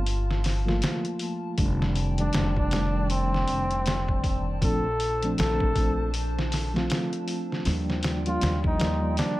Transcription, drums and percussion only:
0.06 open hi-hat
0.31 snare
0.44 snare, open hi-hat
0.68 snare
0.82 snare, open hi-hat
1.05 closed hi-hat
1.19 open hi-hat
1.58 kick, open hi-hat
1.82 snare
1.95 open hi-hat
2.18 closed hi-hat
2.33 snare, open hi-hat
2.56 kick
2.71 snare, open hi-hat
3.10 open hi-hat
3.34 snare
3.48 open hi-hat
3.71 closed hi-hat
3.86 snare, open hi-hat
4.08 kick
4.24 kick, open hi-hat
4.62 kick, open hi-hat
5.00 open hi-hat
5.23 closed hi-hat
5.38 snare, open hi-hat
5.60 kick
5.75 kick, open hi-hat
6.14 open hi-hat
6.39 snare
6.52 snare, open hi-hat
6.76 snare
6.90 snare, open hi-hat
7.13 closed hi-hat
7.28 open hi-hat
7.52 snare
7.65 snare, open hi-hat
7.90 snare
8.03 snare, open hi-hat
8.26 closed hi-hat
8.41 snare, open hi-hat
8.64 kick
8.80 snare, open hi-hat
9.17 snare, open hi-hat

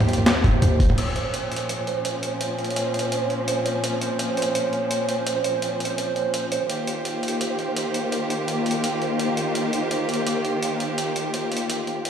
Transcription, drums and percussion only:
0.00 mid tom, open hi-hat
0.09 closed hi-hat
0.13 closed hi-hat
0.18 mid tom
0.26 snare, closed hi-hat
0.44 kick, mid tom, open hi-hat
0.62 closed hi-hat, mid tom
0.80 kick, open hi-hat
0.90 mid tom
0.98 closed hi-hat, crash
1.16 closed hi-hat
1.34 closed hi-hat
1.52 closed hi-hat
1.56 closed hi-hat
1.69 closed hi-hat
1.87 closed hi-hat
2.05 closed hi-hat
2.23 closed hi-hat
2.41 closed hi-hat
2.58 closed hi-hat
2.64 closed hi-hat
2.70 closed hi-hat
2.76 closed hi-hat
2.94 closed hi-hat
2.99 closed hi-hat
3.12 closed hi-hat
3.30 closed hi-hat
3.48 closed hi-hat
3.66 closed hi-hat
3.84 closed hi-hat
4.01 closed hi-hat
4.19 closed hi-hat
4.37 closed hi-hat
4.42 closed hi-hat
4.55 closed hi-hat
4.73 closed hi-hat
4.91 closed hi-hat
5.09 closed hi-hat
5.27 closed hi-hat
5.44 closed hi-hat
5.62 closed hi-hat
5.80 closed hi-hat
5.85 closed hi-hat
5.98 closed hi-hat
6.16 closed hi-hat
6.34 closed hi-hat
6.52 closed hi-hat
6.70 closed hi-hat
6.87 closed hi-hat
7.05 closed hi-hat
7.23 closed hi-hat
7.28 closed hi-hat
7.41 closed hi-hat
7.59 closed hi-hat
7.76 closed hi-hat
7.94 closed hi-hat
8.12 closed hi-hat
8.30 closed hi-hat
8.48 closed hi-hat
8.66 closed hi-hat
8.71 closed hi-hat
8.84 closed hi-hat
9.02 closed hi-hat
9.19 closed hi-hat
9.37 closed hi-hat
9.55 closed hi-hat
9.73 closed hi-hat
9.91 closed hi-hat
10.09 closed hi-hat
10.14 closed hi-hat
10.27 closed hi-hat
10.45 closed hi-hat
10.63 closed hi-hat
10.80 closed hi-hat
10.98 closed hi-hat
11.16 closed hi-hat
11.34 closed hi-hat
11.52 closed hi-hat
11.57 closed hi-hat
11.70 closed hi-hat
11.87 closed hi-hat
12.05 closed hi-hat

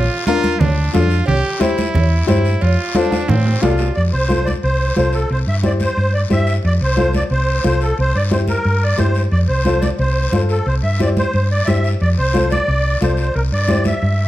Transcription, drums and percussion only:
0.27 cowbell, high conga, short guiro
0.43 high conga, short guiro
0.61 cowbell, low conga, long guiro
0.94 cowbell, high conga, low timbale, short guiro
1.10 short guiro
1.26 cowbell, low conga, long guiro
1.61 cowbell, high conga, short guiro
1.78 high conga, short guiro
1.94 cowbell, low conga, long guiro
2.28 cowbell, high conga, short guiro
2.45 short guiro
2.61 cowbell, long guiro
2.95 cowbell, high conga, short guiro
3.11 high conga, high timbale, short guiro
3.28 cowbell, low conga, high timbale, long guiro
3.45 low timbale
3.62 cowbell, high conga, low timbale, short guiro
3.78 low timbale, short guiro
3.95 long guiro
4.29 high conga, short guiro
4.47 high conga, short guiro
4.63 long guiro
4.96 high conga, short guiro
5.13 short guiro
5.30 long guiro
5.63 high conga, short guiro
5.80 high conga, short guiro
5.97 long guiro
6.30 high conga, short guiro
6.47 short guiro
6.63 long guiro
6.97 high conga, short guiro
7.13 high conga, short guiro
7.30 long guiro
7.64 high conga, short guiro
7.81 short guiro
7.98 long guiro
8.31 high conga, short guiro
8.48 high conga, short guiro
8.65 long guiro
8.98 high conga, short guiro
9.15 short guiro
9.31 long guiro
9.65 high conga, short guiro
9.82 high conga, short guiro
9.99 long guiro
10.32 high conga, short guiro
10.49 short guiro
10.66 long guiro
10.99 high conga, short guiro
11.17 high conga, short guiro
11.33 long guiro
11.67 high conga, short guiro
11.84 short guiro
12.00 long guiro
12.34 high conga, short guiro
12.50 high conga, short guiro
12.67 long guiro
13.01 high conga, short guiro
13.17 short guiro
13.34 long guiro
13.68 high conga, short guiro
13.84 high conga, short guiro
14.02 long guiro

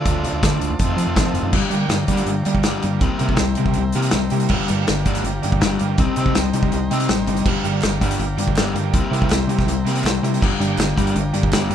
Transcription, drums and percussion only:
0.05 kick, closed hi-hat
0.24 closed hi-hat
0.43 kick, snare, closed hi-hat
0.61 closed hi-hat
0.79 kick, closed hi-hat
0.98 closed hi-hat
1.16 kick, snare, closed hi-hat
1.35 closed hi-hat
1.53 kick, crash
1.71 closed hi-hat
1.89 snare, closed hi-hat
2.08 kick, closed hi-hat
2.17 closed hi-hat
2.27 closed hi-hat
2.45 closed hi-hat
2.55 kick
2.63 snare, closed hi-hat
2.83 closed hi-hat
3.01 kick, closed hi-hat
3.19 closed hi-hat
3.29 kick
3.37 snare, closed hi-hat
3.55 closed hi-hat
3.66 kick
3.74 closed hi-hat
3.92 closed hi-hat
4.02 closed hi-hat
4.11 snare, closed hi-hat
4.30 closed hi-hat
4.40 closed hi-hat
4.49 kick, crash
4.68 closed hi-hat
4.87 snare, closed hi-hat
5.06 kick, closed hi-hat
5.15 snare, closed hi-hat
5.25 closed hi-hat
5.43 closed hi-hat
5.52 kick
5.61 snare, closed hi-hat
5.79 closed hi-hat
5.98 kick, closed hi-hat
6.16 closed hi-hat
6.26 kick
6.35 snare, closed hi-hat
6.54 closed hi-hat
6.63 kick
6.72 closed hi-hat
6.91 closed hi-hat
7.00 closed hi-hat
7.09 snare, closed hi-hat
7.27 closed hi-hat
7.37 closed hi-hat
7.46 kick, crash
7.64 closed hi-hat
7.82 snare, clap, closed hi-hat
8.01 kick, closed hi-hat
8.11 closed hi-hat
8.20 closed hi-hat
8.38 closed hi-hat
8.48 kick
8.57 snare, clap, closed hi-hat
8.76 closed hi-hat
8.94 kick, closed hi-hat
9.13 closed hi-hat
9.22 kick
9.30 snare, clap, closed hi-hat
9.49 closed hi-hat
9.59 kick, snare
9.68 closed hi-hat
9.87 closed hi-hat
9.95 closed hi-hat
10.04 snare, clap, closed hi-hat
10.24 closed hi-hat
10.34 closed hi-hat
10.42 kick, crash
10.61 closed hi-hat
10.78 snare, clap, closed hi-hat
10.98 kick, closed hi-hat
11.07 closed hi-hat
11.16 closed hi-hat
11.34 closed hi-hat
11.43 kick
11.53 snare, clap, closed hi-hat
11.71 closed hi-hat

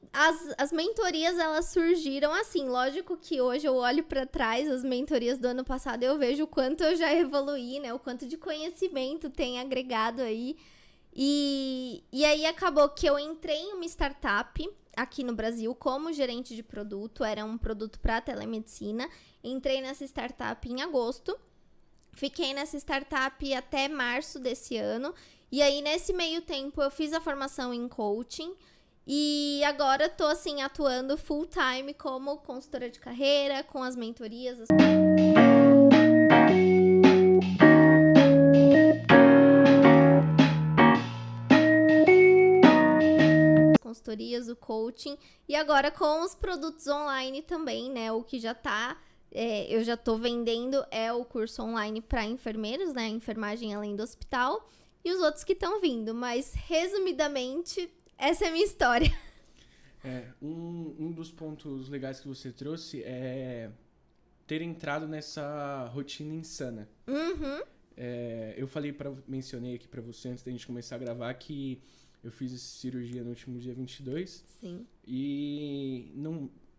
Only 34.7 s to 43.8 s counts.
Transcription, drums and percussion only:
34.79 snare, closed hi-hat
35.17 open hi-hat
35.35 kick, open hi-hat
35.91 snare, closed hi-hat
36.30 open hi-hat
36.48 kick, open hi-hat
37.03 snare, closed hi-hat
37.41 open hi-hat
37.59 kick, open hi-hat
38.15 snare, closed hi-hat
38.54 open hi-hat
38.71 kick, open hi-hat
39.09 kick, ride
39.65 snare
39.82 kick, open hi-hat
40.38 snare, closed hi-hat
40.77 kick
40.95 kick, open hi-hat
41.50 snare, closed hi-hat
41.89 open hi-hat
42.07 kick, open hi-hat
42.63 snare, closed hi-hat
43.00 open hi-hat
43.18 kick, snare, open hi-hat
43.57 kick

